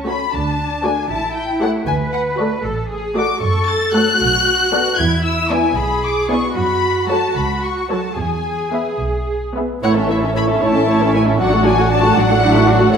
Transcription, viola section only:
0.08 A3 F#4
0.85 A3 F#4
1.62 A3 G4
2.40 A3 F#4
3.17 A3 F#4
3.95 A3 F#4
4.73 B3 F#4
5.51 B3 E4
6.30 B3 E4
7.10 F#3 F#4
7.91 F#3 F#4
8.73 B3 G#4
9.56 B3 G#4
9.83 A3 E4
9.97 C#4
10.10 A3 E4
10.23 C#4
10.36 A3 E4
10.50 C#4
10.63 A3 E4
10.75 C#4
10.88 A3 E4
11.01 C#4
11.14 A3 E4
11.28 C#4
11.40 F#3 D4
11.53 A3 F#4
11.65 F#3 D4
11.79 A3 F#4
11.92 F#3 D4
12.05 A3 F#4
12.18 F#3 D4
12.31 A3 F#4
12.44 F#3 D4
12.57 A3 F#4
12.69 F#3 D4
12.81 A3 F#4
12.94 E4

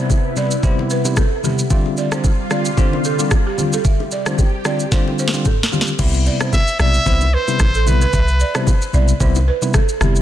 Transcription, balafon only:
0.37 D5
0.64 C5
0.91 B4
1.18 A4
1.44 G4
1.71 E5
1.98 D5
2.13 C5
2.52 D5
2.78 C5
3.05 A4
3.47 G4
3.74 A4
3.85 E5
4.12 D5
4.27 C5
4.66 D5
4.93 C5
5.19 C5
5.46 A4
5.73 G4
6.00 E5
6.27 D5
6.41 C5
6.80 D5
7.07 C5
7.34 B4
7.75 A4
8.02 B4
8.14 E5
8.41 D5
8.56 C5
8.94 D5
9.21 C5
9.48 B4
9.75 A4
10.01 G4

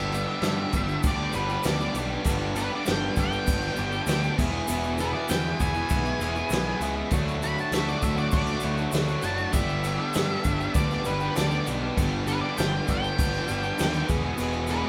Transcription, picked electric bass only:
Already playing: G1
0.42 G2
0.74 G1
1.04 D2
1.35 G1
1.66 D2
1.94 B1
2.26 G1
2.88 G1
3.17 G1
3.47 G1
3.79 G1
4.07 D2
4.39 E1
4.70 E1
5.31 E2
5.61 E1
5.91 B1
6.19 E1
6.50 B1
6.80 C#2
7.12 D2
7.72 D2
8.03 D2
8.33 D2
8.64 D2
8.93 D2
9.23 F#1
9.53 G1
10.16 G2
10.45 G1
10.75 D2
11.07 G1
11.38 D2
11.68 B1
11.98 G1
12.58 G1
12.89 G1
13.19 G1
13.50 G1
13.81 D#2
14.09 E1
14.40 E1

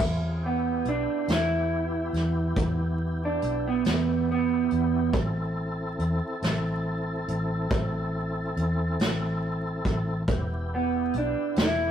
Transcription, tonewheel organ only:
0.01 C4 F4 G#4
0.44 B3 E4 G4
5.13 C4 E4 A4
10.27 B3 E4 G4

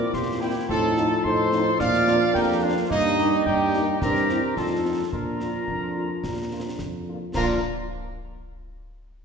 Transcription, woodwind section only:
0.14 G4
0.41 E4
0.69 F4
1.25 A4
1.81 D5
2.36 D#4
2.63 D4
2.90 A#3
3.46 D#4
4.01 G4
4.56 F4
5.12 F4
7.35 F4

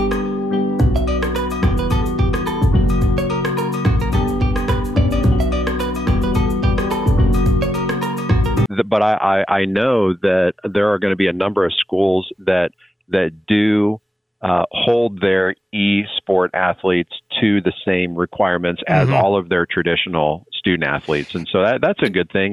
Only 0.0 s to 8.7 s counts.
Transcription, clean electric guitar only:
0.96 E5
1.08 D5
1.36 B4
1.64 G4
1.79 B4
1.92 A4
2.19 G4
2.47 A4
3.18 C#5
3.30 A#4
3.58 A#4
3.86 F#4
4.01 A#4
4.14 A4
4.42 G4
4.69 B4
4.97 D5
5.12 D5
5.40 E5
5.53 D5
5.80 B4
6.08 G4
6.23 B4
6.36 A4
6.64 G4
6.91 A4
7.62 C#5
7.75 A#4
8.03 A#4
8.30 F#4
8.46 A#4
8.58 A4

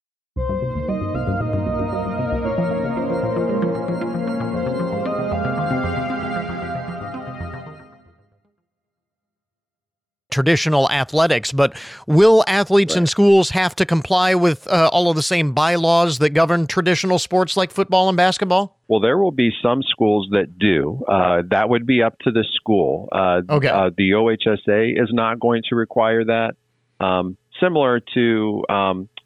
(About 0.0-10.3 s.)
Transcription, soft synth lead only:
0.37 C5
0.88 D#5
1.15 F5
1.40 D#5
2.45 C#5
2.97 C5
4.54 C5
5.06 D#5
5.32 F5
5.58 F5

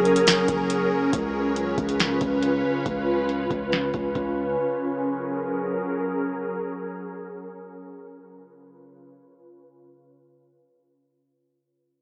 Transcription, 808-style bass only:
Already playing: F#1
0.49 F#1
1.13 C#2
1.78 C#2
2.21 C#2
2.86 C#2
3.50 C#2
3.94 C#2
4.15 C#2

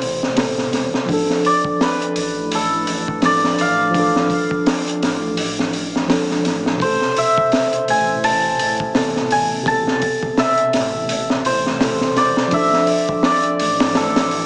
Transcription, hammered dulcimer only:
Already playing: C5
1.46 D5
1.82 B4
2.55 A4
3.25 D5
3.61 F5
6.82 C5
7.18 E5
7.90 G#5
8.24 A5
9.32 G#5
9.68 A5
10.39 E5
11.46 C5
12.17 D5
12.53 E5
13.25 D5
13.97 A4

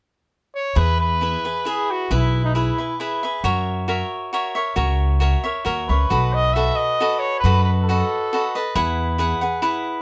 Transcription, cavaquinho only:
0.75 E4 G#4 B4 E5
1.21 E4 G#4 B4 E5
1.45 G#4 B4 E5
1.65 E4 G#4 B4 E5
2.11 E4 G#4 B4 E5
2.55 E4 G#4 B4 E5
2.78 G#4 B4 E5
3.00 E4 G#4 B4 E5
3.23 G#4 B4 E5
3.44 F#4 A#4 C#5 E5
3.88 F#4 A#4 C#5 E5
4.33 F#4 A#4 C#5 E5
4.55 A#4 C#5 E5
4.76 F#4 A#4 C#5 E5
5.20 F#4 A#4 C#5 E5
5.44 A#4 C#5 E5
5.65 F#4 A#4 C#5 E5
5.89 A#4 C#5 E5
6.10 F#4 A4 B4 D#5
6.56 F#4 A4 B4 D#5
7.00 F#4 A4 B4 D#5
7.45 F#4 A4 B4 D#5
7.89 F#4 A4 B4 D#5
8.33 F#4 A4 B4 D#5
8.55 A4 B4 D#5
8.75 E4 G#4 B4 F#5
9.18 E4 G#4 B4 F#5
9.41 G#4 B4 F#5
9.62 E4 G#4 B4 F#5

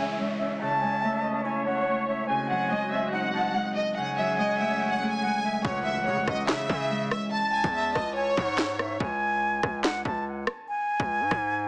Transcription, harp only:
Already playing: C#3 E3 G#3 E4
0.00 C#4
0.19 G#3
0.61 C#3
0.82 G#3
1.03 A3
1.24 C#4
1.45 E4
1.66 C#4
1.87 A3
2.29 C#3
2.50 F#3
2.71 G#3
2.92 C4
3.13 D#4
3.34 C4
3.54 G#3
3.97 C#3
4.18 F#3
4.38 G#3
4.60 A3
4.82 C#4
5.01 A3
5.22 G#3
5.65 C#3
5.86 E3
6.07 G#3
6.28 C#4
6.48 E4
6.70 C#4
6.91 G#3

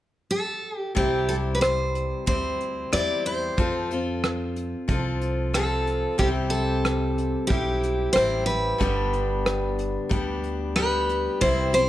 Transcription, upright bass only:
0.97 C2
2.28 D2
2.93 E2
3.58 F2
4.89 C2
6.19 C2
7.50 B1
8.16 A1
8.81 G1
10.11 D2
11.42 C2

